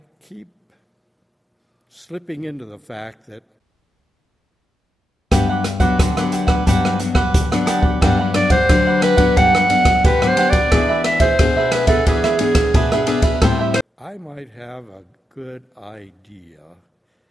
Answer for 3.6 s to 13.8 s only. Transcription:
5.31 nylon-string guitar G2 F#3 B3 D4, cavaquinho D4 G4 B4 F#5, kick, cross-stick, closed hi-hat
5.49 cavaquinho G4 B4 F#5
5.64 muted cavaquinho stroke, cross-stick, closed hi-hat
5.80 nylon-string guitar F#3 B3 D4, cavaquinho G4 B4 F#5, kick, closed hi-hat
5.99 nylon-string guitar D3, cavaquinho D4 G4 B4 F#5, kick, cross-stick, closed hi-hat
6.17 nylon-string guitar F#3 B3 D4, cavaquinho G4 B4 F#5, cross-stick, closed hi-hat
6.32 cavaquinho D4 G4 B4 F#5, closed hi-hat
6.47 cavaquinho G4 B4 F#5, kick, cross-stick
6.66 nylon-string guitar G2 F#3 B3 D4, cavaquinho D4 G4 B4 F#5, kick, closed hi-hat
6.85 cross-stick
6.99 nylon-string guitar F#3 B3 D4, muted cavaquinho stroke, closed hi-hat
7.15 cavaquinho G4 B4 F#5, kick, cross-stick
7.34 nylon-string guitar D3, kick, closed hi-hat
7.52 nylon-string guitar F#3 B3 D4, cavaquinho G4 B4 F#5, cross-stick, closed hi-hat
7.66 cavaquinho D4 G4 B4 F#5, cross-stick, closed hi-hat
7.82 cavaquinho G4 B4 F#5, kick
8.01 nylon-string guitar G2 F#3 B3 D4, cavaquinho D4 G4 B4 F#5, kick, cross-stick, ride
8.19 cavaquinho G4 B4 F#5
8.34 nylon-string guitar F#3 B3 D4, clarinet D5, muted cavaquinho stroke, cross-stick, ride
8.50 cavaquinho G4 F#5, clarinet C5, kick, ride
8.69 nylon-string guitar D3 F#3 D4, kick, cross-stick, ride
8.87 cavaquinho G4 B4 F#5
9.01 cavaquinho D4 G4 B4 F#5, clarinet B4, cross-stick, ride
9.17 nylon-string guitar F#3 B3 D4, cavaquinho G4 B4 F#5, kick, ride
9.36 nylon-string guitar G2, cavaquinho D4 G4 B4 F#5, clarinet F#5, kick, ride
9.55 cavaquinho G4 B4 F#5, cross-stick
9.69 nylon-string guitar F#3 B3 D4, muted cavaquinho stroke, ride
9.85 kick, cross-stick, ride
10.04 nylon-string guitar D3, cavaquinho D4 G4 B4 F#5, clarinet B4, kick, ride
10.22 nylon-string guitar F#3 B3 D4, cavaquinho G4 B4 F#5, cross-stick
10.28 clarinet C5
10.37 nylon-string guitar F#3 B3 D4, cavaquinho D4 G4 B4 F#5, ride
10.50 cavaquinho B4 F#5, clarinet D5, kick, ride
10.55 cavaquinho G4
10.71 nylon-string guitar E3 B3 D4 G#4, cavaquinho D4 G#4 B4 E5, kick, cross-stick, ride
10.89 cavaquinho G#4 B4 E5
11.04 clarinet E5, muted cavaquinho stroke, cross-stick, ride
11.20 cavaquinho G#4 E5, clarinet C5, kick, ride
11.39 nylon-string guitar B2 D4 G#4, kick, cross-stick, ride
11.57 cavaquinho G#4 B4 E5
11.71 cavaquinho D4 G#4 B4 E5, clarinet B4, cross-stick, ride
11.87 nylon-string guitar B3 D4 G#4, cavaquinho G#4 B4 E5, clarinet A4, kick, ride
12.06 nylon-string guitar E3, cavaquinho D4 G#4 B4 E5, clarinet G#4, kick, ride
12.24 cavaquinho G#4 B4 E5, cross-stick
12.39 nylon-string guitar B3 D4 G#4, muted cavaquinho stroke, ride
12.55 kick, cross-stick, ride
12.74 nylon-string guitar B2, cavaquinho D4 G#4 B4 E5, kick, ride
12.92 nylon-string guitar B3 D4 G#4, cavaquinho G#4 B4 E5, cross-stick
13.06 nylon-string guitar B3 D4 G#4, cavaquinho D4 G#4 B4 E5, ride
13.22 cavaquinho G#4 B4 E5, kick, ride
13.42 nylon-string guitar A2 G3 C4 E4, cavaquinho A4 C5 E5 G5, kick, cross-stick, ride
13.59 cavaquinho C5 E5 G5
13.74 clarinet C5, muted cavaquinho stroke, cross-stick, ride

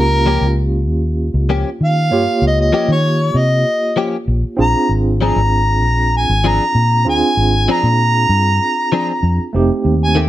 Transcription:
Already playing: fingered electric bass C#2, tine electric piano A#3 C#4 F4 G4
0.00 harmonica A#4
0.26 clean electric guitar F3 A#3 C#4 G4
0.41 fingered electric bass C#2
0.88 fingered electric bass D#2
1.34 fingered electric bass C#2
1.49 clean electric guitar F3 A#3 C#4 G4
1.81 fingered electric bass D#3, harmonica F5
2.10 fingered electric bass G2, tine electric piano A#3 F4 G4 C#5
2.42 fingered electric bass C#2
2.47 harmonica D#5
2.61 harmonica D#5
2.73 clean electric guitar F3 A#3 C#4 G4
2.88 fingered electric bass D#3, harmonica C#5
3.34 fingered electric bass C3, harmonica D#5
3.96 clean electric guitar F3 A#3 C#4 G4
4.28 fingered electric bass A#1
4.44 muted fingered electric bass stroke
4.57 fingered electric bass A#1, tine electric piano C4 D4 F4 G#4
4.61 harmonica A#5
4.89 fingered electric bass G#1
5.21 clean electric guitar F3 C4 D4 G#4, harmonica A#5
5.36 fingered electric bass G#1
5.82 fingered electric bass A#1
6.16 harmonica G#5
6.29 fingered electric bass G#1
6.44 clean electric guitar F3 C4 D4 G#4, harmonica A#5
6.75 fingered electric bass A#2
7.05 fingered electric bass D2, tine electric piano C4 D4 F4 G#4
7.09 harmonica G#5
7.37 fingered electric bass G#1
7.68 clean electric guitar F3 C4 D4 G#4, harmonica A#5
7.83 fingered electric bass A#2
8.29 fingered electric bass G2
8.92 clean electric guitar F3 C4 D4 G#4
9.23 fingered electric bass F2
9.39 muted fingered electric bass stroke
9.53 fingered electric bass F1, tine electric piano A3 C4 D#4 G4
9.85 fingered electric bass D#2
10.04 harmonica G#5
10.15 clean electric guitar D#3 A3 C4 G4

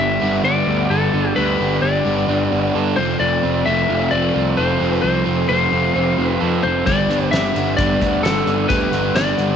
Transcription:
Already playing: distorted electric guitar G2 D3 G3, overdriven electric guitar G3 D4
0.00 picked electric bass G1, lead electric guitar E5
0.20 picked electric bass G1, distorted electric guitar G2 D3 G3, overdriven electric guitar B3
0.44 picked electric bass G1, overdriven electric guitar D4, lead electric guitar D5
0.67 picked electric bass D2, overdriven electric guitar B3
0.90 picked electric bass G1, lead electric guitar A4, overdriven electric guitar A4
1.14 picked electric bass G1, overdriven electric guitar D4
1.35 picked electric bass D2, distorted electric guitar G2 D3 G3, overdriven electric guitar G3, lead electric guitar B4
1.61 picked electric bass G1, overdriven electric guitar D4
1.82 picked electric bass G1, overdriven electric guitar G3, lead electric guitar D5
2.05 picked electric bass G1, distorted electric guitar G2 D3 G3, overdriven electric guitar B3
2.28 picked electric bass G1, overdriven electric guitar D4
2.52 picked electric bass G1, overdriven electric guitar B3
2.75 picked electric bass G2, overdriven electric guitar A4
2.96 picked electric bass F1, distorted electric guitar F2 C3 F3, overdriven electric guitar F3, lead electric guitar C5
3.20 picked electric bass F1, overdriven electric guitar F3, lead electric guitar D5
3.43 picked electric bass F1, overdriven electric guitar C4
3.66 picked electric bass F1, distorted electric guitar F2 C3 F3, overdriven electric guitar A3, lead electric guitar E5
3.90 picked electric bass F1, overdriven electric guitar F4
4.11 picked electric bass F1, overdriven electric guitar C4, lead electric guitar D5
4.34 picked electric bass C2, overdriven electric guitar F4
4.57 picked electric bass F1, overdriven electric guitar A4, lead electric guitar C5
4.79 picked electric bass F1, distorted electric guitar F2 C3, overdriven electric guitar C4
4.84 distorted electric guitar F3
5.02 picked electric bass C2, overdriven electric guitar F3, lead electric guitar C5
5.25 picked electric bass F1, overdriven electric guitar C4
5.48 picked electric bass F1, distorted electric guitar F2 C3 F3, overdriven electric guitar A3, lead electric guitar C5
5.72 picked electric bass F1, overdriven electric guitar F4
5.95 picked electric bass F1, overdriven electric guitar C4
6.18 picked electric bass F1, overdriven electric guitar F4
6.27 lead electric guitar B4
6.41 picked electric bass F2, overdriven electric guitar A4
6.63 picked electric bass F1, overdriven electric guitar C4, lead electric guitar C5
6.86 picked electric bass G1, distorted electric guitar G2 D3 G3, overdriven electric guitar G3, lead electric guitar D5, kick, closed hi-hat
7.09 picked electric bass G1, overdriven electric guitar D4, closed hi-hat
7.31 picked electric bass G1, overdriven electric guitar G3, lead electric guitar E5, snare, closed hi-hat
7.54 picked electric bass G1, distorted electric guitar G2 D3 G3, overdriven electric guitar B3, closed hi-hat
7.77 picked electric bass G1, overdriven electric guitar D4, lead electric guitar D5, kick, closed hi-hat
8.00 picked electric bass D2, overdriven electric guitar B3, kick, closed hi-hat
8.23 picked electric bass G1, overdriven electric guitar A4, lead electric guitar A4, snare, closed hi-hat
8.47 picked electric bass G1, overdriven electric guitar D4, closed hi-hat
8.68 picked electric bass D2, distorted electric guitar G2 D3 G3, overdriven electric guitar G3, lead electric guitar B4, kick, closed hi-hat
8.91 picked electric bass G1, overdriven electric guitar D4, closed hi-hat
9.15 picked electric bass G1, overdriven electric guitar G3, lead electric guitar D5, snare, closed hi-hat
9.38 picked electric bass G1, distorted electric guitar G2 D3 G3, overdriven electric guitar B3, closed hi-hat

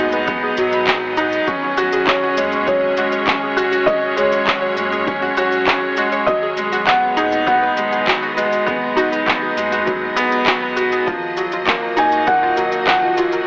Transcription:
Already playing: analog synth bass D#2, upright piano F#3 G#3 B3 D#4, string section F#3 B3 G#4 D#5, felt piano F#5
0.12 synth arpeggio sound B4, shaker
0.27 upright piano B3, kick, shaker
0.44 synth arpeggio sound G#4
0.57 analog synth bass G#2, upright piano F#3, shaker
0.72 synth arpeggio sound B5, shaker
0.87 upright piano F#3, synth arpeggio sound D#5, kick, clap, shaker
1.17 upright piano D#4, synth arpeggio sound F#5, shaker
1.32 shaker
1.47 analog synth bass G#1, upright piano C#4, synth arpeggio sound F#4, kick, shaker
1.63 string section C#4, synth arpeggio sound C#5
1.77 upright piano F#4, shaker
1.93 synth arpeggio sound G#4, shaker
2.07 upright piano C#4, felt piano C#5, kick, clap, shaker
2.22 synth arpeggio sound F#4, string section C#5
2.37 analog synth bass D#2, upright piano G#3, synth arpeggio sound C#5, shaker
2.52 shaker
2.66 upright piano F#3, synth arpeggio sound G#4, felt piano C#5, kick, shaker
2.97 analog synth bass G#1, upright piano G#3, synth arpeggio sound F#4, shaker
3.12 synth arpeggio sound C#5, shaker
3.27 upright piano C#4, kick, clap, shaker
3.43 synth arpeggio sound G#4
3.57 upright piano F#4, shaker
3.72 synth arpeggio sound F#4, shaker
3.86 analog synth bass G#1, upright piano C#4, synth arpeggio sound C#5, felt piano D#5, kick, shaker
4.16 upright piano G#3, synth arpeggio sound G#4, felt piano C#5, shaker
4.32 shaker
4.47 upright piano F#3, synth arpeggio sound F#4, kick, clap, shaker
4.62 synth arpeggio sound C#5
4.77 analog synth bass D#2, upright piano G#3, shaker
4.92 synth arpeggio sound G#4, shaker
5.07 upright piano C#4, kick, shaker
5.22 synth arpeggio sound F#4
5.37 upright piano F#4, synth arpeggio sound C#5, shaker
5.52 shaker
5.67 upright piano C#4, synth arpeggio sound G#4, kick, clap, shaker
5.97 upright piano G#3, synth arpeggio sound F#4, shaker
6.12 synth arpeggio sound C#5, shaker
6.26 analog synth bass G#1, upright piano F#3, felt piano D#5, kick, shaker
6.43 synth arpeggio sound G#4
6.52 string section B3
6.57 upright piano G#3, shaker
6.72 synth arpeggio sound F#4, shaker
6.87 upright piano B3, synth arpeggio sound B4, felt piano F#5, kick, clap, shaker
7.16 analog synth bass D#2, upright piano D#4, synth arpeggio sound G#4, shaker
7.32 shaker
7.47 upright piano B3, synth arpeggio sound F#4, felt piano F#5, kick, shaker
7.63 synth arpeggio sound B4
7.77 analog synth bass G#1, upright piano G#3, shaker
7.92 synth arpeggio sound G#4, shaker
7.97 string section D#5
8.07 upright piano F#3, kick, clap, shaker
8.23 synth arpeggio sound F#4
8.37 upright piano G#3, synth arpeggio sound B4, shaker
8.52 shaker
8.67 analog synth bass G#1, upright piano B3, synth arpeggio sound G#4, kick, shaker
8.97 upright piano D#4, synth arpeggio sound F#4, shaker
9.12 synth arpeggio sound B4, shaker
9.27 upright piano B3, kick, clap, shaker
9.42 synth arpeggio sound G#4
9.57 analog synth bass D#2, upright piano G#3, shaker
9.72 synth arpeggio sound F#4, shaker
9.86 upright piano F#3, synth arpeggio sound B4, kick, shaker
10.16 upright piano B3, synth arpeggio sound G#4, shaker
10.32 shaker
10.46 analog synth bass C#2, upright piano F#3, synth arpeggio sound F#4, kick, clap, shaker
10.62 synth arpeggio sound B4
10.76 upright piano F#4, shaker
10.92 synth arpeggio sound G#4, shaker
11.06 analog synth bass G#1, upright piano F3, synth arpeggio sound A#4, kick, shaker
11.37 upright piano F#3, synth arpeggio sound F#4, shaker
11.52 synth arpeggio sound F4, shaker
11.58 string section A#3
11.67 upright piano A#3, synth arpeggio sound F4, kick, clap, shaker
11.76 string section F#4
11.83 synth arpeggio sound A#4
11.97 analog synth bass D#2, upright piano D#4, felt piano G#5, shaker
12.12 synth arpeggio sound F#4, shaker
12.27 upright piano A#3, synth arpeggio sound F4, felt piano F#5, kick, shaker
12.43 synth arpeggio sound F4
12.56 analog synth bass G#1, upright piano F#3, synth arpeggio sound A#4, shaker
12.72 shaker
12.87 upright piano F3, synth arpeggio sound F#4, felt piano F#5, kick, clap, shaker
13.03 synth arpeggio sound F4
13.17 upright piano F#3, synth arpeggio sound F4, shaker
13.32 synth arpeggio sound A#4, shaker

